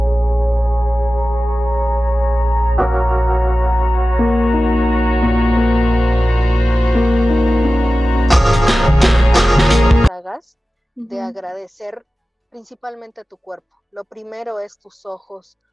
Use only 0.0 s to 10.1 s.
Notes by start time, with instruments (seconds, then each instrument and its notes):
Already playing: analog synth bass A#1, harpsichord F3 A#3 C#4 G#4, violin section G#4 C#5 A#5
2.78 analog synth bass A#1, harpsichord F#3 A#3 C#4, violin section F#4
2.83 harpsichord A#4
4.19 felt piano A#3
4.53 felt piano D#4
5.22 felt piano A#2
5.56 felt piano A#3, violin section C5
6.95 felt piano A#3
7.29 felt piano D#4
7.64 felt piano C#4
8.31 harpsichord F3 A#3 C#4, violin section G#4 C#5 A#5, kick, closed hi-hat, impact, darbuka tek
8.35 harpsichord G#4
8.53 closed hi-hat, darbuka tek
8.67 snare, closed hi-hat, darbuka tek
8.86 analog synth bass A#1, darbuka tek, darbuka dum
9.00 snare, closed hi-hat, darbuka tek
9.34 analog synth bass F1, harpsichord F3 A#3 C#4, snare, closed hi-hat, darbuka tek
9.39 harpsichord G#4
9.56 snare, darbuka tek, darbuka dum
9.70 analog synth bass A#1, felt piano A#3, closed hi-hat, darbuka tek
9.91 kick, darbuka tek
10.04 kick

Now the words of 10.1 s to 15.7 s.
hagas, de agradecer principalmente a tu cuerpo. Lo primero es tus ojos,